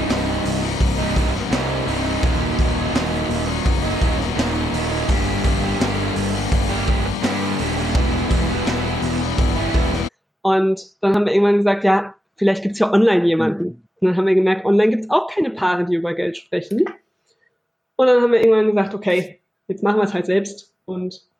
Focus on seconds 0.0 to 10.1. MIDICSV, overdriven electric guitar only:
0, 0, Header, 1, 3, 480
1, 0, Start_track
1, 0, Key_signature, -3, "minor"
1, 0, Tempo, 715990
1, 1495, Time_signature, 4, 2, 24, 8
1, 6767, End_track
2, 0, Start_track
2, 0, Title_t, "Overdriven electric guitar"
2, 0, Program_c, 0, 29
2, 0, Note_on_c, 0, 63, 85
2, 52, Note_on_c, 0, 36, 87
2, 58, Note_on_c, 0, 43, 96
2, 65, Note_on_c, 0, 48, 94
2, 67, Note_on_c, 0, 55, 99
2, 68, Note_off_c, 0, 63, 0
2, 71, Note_on_c, 0, 63, 104
2, 408, Note_off_c, 0, 63, 0
2, 410, Note_off_c, 0, 55, 0
2, 411, Note_off_c, 0, 48, 0
2, 413, Note_off_c, 0, 43, 0
2, 654, Note_off_c, 0, 36, 0
2, 654, Note_on_c, 0, 63, 86
2, 664, Note_on_c, 0, 55, 70
2, 672, Note_on_c, 0, 48, 59
2, 771, Note_off_c, 0, 48, 0
2, 771, Note_on_c, 0, 43, 62
2, 777, Note_off_c, 0, 55, 0
2, 779, Note_on_c, 0, 48, 82
2, 784, Note_off_c, 0, 63, 0
2, 785, Note_on_c, 0, 55, 84
2, 792, Note_on_c, 0, 63, 89
2, 887, Note_off_c, 0, 63, 0
2, 891, Note_off_c, 0, 48, 0
2, 891, Note_off_c, 0, 55, 0
2, 894, Note_off_c, 0, 43, 0
2, 1005, Note_on_c, 0, 36, 103
2, 1010, Note_on_c, 0, 43, 91
2, 1015, Note_on_c, 0, 48, 100
2, 1020, Note_on_c, 0, 55, 97
2, 1027, Note_on_c, 0, 63, 89
2, 1243, Note_off_c, 0, 43, 0
2, 1247, Note_off_c, 0, 48, 0
2, 1251, Note_on_c, 0, 43, 82
2, 1255, Note_on_c, 0, 48, 85
2, 1256, Note_off_c, 0, 55, 0
2, 1258, Note_off_c, 0, 63, 0
2, 1264, Note_on_c, 0, 55, 76
2, 1266, Note_on_c, 0, 63, 82
2, 1360, Note_off_c, 0, 63, 0
2, 1368, Note_on_c, 0, 63, 82
2, 1370, Note_off_c, 0, 55, 0
2, 1379, Note_on_c, 0, 55, 88
2, 1380, Note_off_c, 0, 48, 0
2, 1388, Note_on_c, 0, 48, 69
2, 1475, Note_off_c, 0, 36, 0
2, 1477, Note_off_c, 0, 63, 0
2, 1478, Note_off_c, 0, 43, 0
2, 1482, Note_off_c, 0, 55, 0
2, 1487, Note_off_c, 0, 48, 0
2, 1489, Note_on_c, 0, 39, 106
2, 1495, Note_on_c, 0, 46, 104
2, 1497, Note_on_c, 0, 51, 100
2, 1501, Note_on_c, 0, 54, 101
2, 1504, Note_on_c, 0, 58, 97
2, 1508, Note_on_c, 0, 63, 116
2, 1842, Note_off_c, 0, 63, 0
2, 1850, Note_on_c, 0, 63, 65
2, 1852, Note_off_c, 0, 58, 0
2, 1855, Note_off_c, 0, 54, 0
2, 1855, Note_on_c, 0, 58, 69
2, 1861, Note_off_c, 0, 51, 0
2, 1863, Note_on_c, 0, 54, 73
2, 1869, Note_on_c, 0, 51, 68
2, 1952, Note_off_c, 0, 39, 0
2, 1958, Note_off_c, 0, 46, 0
2, 1960, Note_on_c, 0, 39, 96
2, 1961, Note_off_c, 0, 51, 0
2, 1965, Note_off_c, 0, 54, 0
2, 1966, Note_on_c, 0, 46, 95
2, 1969, Note_on_c, 0, 51, 102
2, 1971, Note_off_c, 0, 58, 0
2, 1971, Note_off_c, 0, 63, 0
2, 1973, Note_on_c, 0, 54, 92
2, 1973, Note_on_c, 0, 58, 107
2, 1979, Note_on_c, 0, 63, 102
2, 2319, Note_off_c, 0, 63, 0
2, 2322, Note_off_c, 0, 58, 0
2, 2324, Note_off_c, 0, 54, 0
2, 2325, Note_off_c, 0, 51, 0
2, 2565, Note_on_c, 0, 63, 79
2, 2566, Note_off_c, 0, 39, 0
2, 2569, Note_off_c, 0, 46, 0
2, 2572, Note_on_c, 0, 58, 77
2, 2575, Note_on_c, 0, 54, 64
2, 2582, Note_on_c, 0, 51, 64
2, 2675, Note_off_c, 0, 51, 0
2, 2683, Note_off_c, 0, 54, 0
2, 2683, Note_on_c, 0, 51, 73
2, 2690, Note_off_c, 0, 58, 0
2, 2691, Note_on_c, 0, 54, 86
2, 2693, Note_off_c, 0, 63, 0
2, 2698, Note_on_c, 0, 58, 85
2, 2701, Note_on_c, 0, 63, 89
2, 2801, Note_off_c, 0, 63, 0
2, 2802, Note_off_c, 0, 58, 0
2, 2803, Note_off_c, 0, 54, 0
2, 2805, Note_off_c, 0, 51, 0
2, 2914, Note_on_c, 0, 39, 96
2, 2920, Note_on_c, 0, 46, 99
2, 2924, Note_on_c, 0, 51, 101
2, 2929, Note_on_c, 0, 54, 110
2, 2931, Note_on_c, 0, 58, 99
2, 2934, Note_on_c, 0, 63, 102
2, 3150, Note_off_c, 0, 51, 0
2, 3157, Note_off_c, 0, 54, 0
2, 3158, Note_on_c, 0, 51, 65
2, 3165, Note_off_c, 0, 58, 0
2, 3165, Note_on_c, 0, 54, 73
2, 3170, Note_off_c, 0, 63, 0
2, 3173, Note_on_c, 0, 58, 92
2, 3178, Note_on_c, 0, 63, 84
2, 3276, Note_off_c, 0, 63, 0
2, 3283, Note_off_c, 0, 58, 0
2, 3284, Note_on_c, 0, 63, 80
2, 3288, Note_off_c, 0, 54, 0
2, 3291, Note_on_c, 0, 58, 76
2, 3295, Note_off_c, 0, 51, 0
2, 3296, Note_on_c, 0, 54, 68
2, 3303, Note_on_c, 0, 51, 72
2, 3389, Note_off_c, 0, 39, 0
2, 3392, Note_off_c, 0, 46, 0
2, 3394, Note_off_c, 0, 63, 0
2, 3397, Note_off_c, 0, 58, 0
2, 3400, Note_off_c, 0, 54, 0
2, 3402, Note_on_c, 0, 43, 107
2, 3404, Note_off_c, 0, 51, 0
2, 3407, Note_on_c, 0, 50, 99
2, 3410, Note_on_c, 0, 55, 106
2, 3415, Note_on_c, 0, 58, 106
2, 3418, Note_on_c, 0, 62, 105
2, 3419, Note_on_c, 0, 67, 109
2, 3763, Note_off_c, 0, 62, 0
2, 3763, Note_off_c, 0, 67, 0
2, 3766, Note_on_c, 0, 67, 80
2, 3768, Note_off_c, 0, 58, 0
2, 3771, Note_on_c, 0, 62, 79
2, 3776, Note_on_c, 0, 58, 70
2, 3780, Note_off_c, 0, 55, 0
2, 3783, Note_on_c, 0, 55, 60
2, 3878, Note_off_c, 0, 43, 0
2, 3884, Note_off_c, 0, 50, 0
2, 3886, Note_on_c, 0, 43, 101
2, 3891, Note_off_c, 0, 58, 0
2, 3892, Note_on_c, 0, 50, 91
2, 3893, Note_off_c, 0, 55, 0
2, 3894, Note_off_c, 0, 62, 0
2, 3895, Note_on_c, 0, 55, 103
2, 3899, Note_on_c, 0, 58, 106
2, 3902, Note_on_c, 0, 62, 100
2, 3904, Note_off_c, 0, 67, 0
2, 3907, Note_on_c, 0, 67, 95
2, 4243, Note_off_c, 0, 62, 0
2, 4245, Note_off_c, 0, 58, 0
2, 4246, Note_off_c, 0, 67, 0
2, 4251, Note_off_c, 0, 55, 0
2, 4485, Note_on_c, 0, 67, 88
2, 4489, Note_off_c, 0, 43, 0
2, 4490, Note_on_c, 0, 62, 70
2, 4492, Note_off_c, 0, 50, 0
2, 4497, Note_on_c, 0, 58, 69
2, 4500, Note_on_c, 0, 55, 65
2, 4600, Note_off_c, 0, 55, 0
2, 4603, Note_on_c, 0, 55, 77
2, 4605, Note_off_c, 0, 58, 0
2, 4612, Note_off_c, 0, 62, 0
2, 4613, Note_on_c, 0, 58, 88
2, 4619, Note_off_c, 0, 67, 0
2, 4620, Note_on_c, 0, 62, 77
2, 4621, Note_on_c, 0, 67, 83
2, 4724, Note_off_c, 0, 62, 0
2, 4727, Note_off_c, 0, 58, 0
2, 4727, Note_off_c, 0, 67, 0
2, 4731, Note_off_c, 0, 55, 0
2, 4840, Note_on_c, 0, 43, 88
2, 4846, Note_on_c, 0, 50, 98
2, 4850, Note_on_c, 0, 55, 95
2, 4853, Note_on_c, 0, 58, 101
2, 4856, Note_on_c, 0, 62, 114
2, 4861, Note_on_c, 0, 67, 104
2, 5084, Note_off_c, 0, 55, 0
2, 5085, Note_off_c, 0, 58, 0
2, 5087, Note_on_c, 0, 55, 80
2, 5091, Note_off_c, 0, 62, 0
2, 5093, Note_on_c, 0, 58, 89
2, 5099, Note_on_c, 0, 62, 87
2, 5103, Note_off_c, 0, 67, 0
2, 5106, Note_on_c, 0, 67, 88
2, 5205, Note_off_c, 0, 67, 0
2, 5207, Note_off_c, 0, 62, 0
2, 5207, Note_on_c, 0, 67, 73
2, 5211, Note_off_c, 0, 58, 0
2, 5215, Note_on_c, 0, 62, 81
2, 5219, Note_on_c, 0, 58, 71
2, 5220, Note_off_c, 0, 55, 0
2, 5223, Note_on_c, 0, 55, 66
2, 5313, Note_off_c, 0, 43, 0
2, 5315, Note_off_c, 0, 50, 0
2, 5320, Note_off_c, 0, 62, 0
2, 5322, Note_off_c, 0, 58, 0
2, 5326, Note_on_c, 0, 40, 99
2, 5333, Note_on_c, 0, 47, 102
2, 5335, Note_off_c, 0, 55, 0
2, 5338, Note_on_c, 0, 52, 109
2, 5339, Note_on_c, 0, 55, 117
2, 5342, Note_on_c, 0, 59, 124
2, 5343, Note_off_c, 0, 67, 0
2, 5346, Note_on_c, 0, 64, 102
2, 5677, Note_off_c, 0, 64, 0
2, 5683, Note_off_c, 0, 59, 0
2, 5685, Note_on_c, 0, 64, 76
2, 5691, Note_on_c, 0, 59, 74
2, 5694, Note_off_c, 0, 52, 0
2, 5694, Note_off_c, 0, 55, 0
2, 5696, Note_on_c, 0, 55, 67
2, 5702, Note_on_c, 0, 52, 59
2, 5796, Note_off_c, 0, 40, 0
2, 5803, Note_off_c, 0, 47, 0
2, 5804, Note_off_c, 0, 52, 0
2, 5805, Note_on_c, 0, 40, 100
2, 5811, Note_on_c, 0, 47, 86
2, 5812, Note_on_c, 0, 52, 92
2, 5813, Note_off_c, 0, 55, 0
2, 5815, Note_off_c, 0, 59, 0
2, 5816, Note_on_c, 0, 55, 84
2, 5818, Note_off_c, 0, 64, 0
2, 5823, Note_on_c, 0, 59, 87
2, 5826, Note_on_c, 0, 64, 105
2, 6163, Note_off_c, 0, 64, 0
2, 6164, Note_off_c, 0, 55, 0
2, 6165, Note_off_c, 0, 59, 0
2, 6166, Note_off_c, 0, 52, 0
2, 6406, Note_on_c, 0, 64, 81
2, 6410, Note_off_c, 0, 40, 0
2, 6412, Note_on_c, 0, 59, 73
2, 6413, Note_off_c, 0, 47, 0
2, 6417, Note_on_c, 0, 55, 66
2, 6423, Note_on_c, 0, 52, 59
2, 6517, Note_off_c, 0, 52, 0
2, 6522, Note_off_c, 0, 55, 0
2, 6525, Note_on_c, 0, 52, 74
2, 6530, Note_on_c, 0, 55, 76
2, 6531, Note_off_c, 0, 59, 0
2, 6534, Note_off_c, 0, 64, 0
2, 6539, Note_on_c, 0, 59, 83
2, 6542, Note_on_c, 0, 64, 77
2, 6647, Note_off_c, 0, 64, 0
2, 6649, Note_off_c, 0, 55, 0
2, 6649, Note_off_c, 0, 59, 0
2, 6652, Note_off_c, 0, 52, 0
2, 6767, End_track
3, 0, Start_track
3, 0, Title_t, "Muted overdriven electric guitar strokes"
3, 416, Note_on_c, 9, 29, 55
3, 483, Note_off_c, 9, 29, 0
3, 895, Note_on_c, 9, 29, 45
3, 962, Note_off_c, 9, 29, 0
3, 2327, Note_on_c, 9, 29, 56
3, 2394, Note_off_c, 9, 29, 0
3, 2809, Note_on_c, 9, 29, 48
3, 2876, Note_off_c, 9, 29, 0
3, 4248, Note_on_c, 9, 29, 56
3, 4315, Note_off_c, 9, 29, 0
3, 4730, Note_on_c, 9, 29, 43
3, 4797, Note_off_c, 9, 29, 0
3, 6171, Note_on_c, 9, 29, 57
3, 6238, Note_off_c, 9, 29, 0
3, 6655, Note_on_c, 9, 29, 48
3, 6722, Note_off_c, 9, 29, 0
3, 6767, End_track
0, 0, End_of_file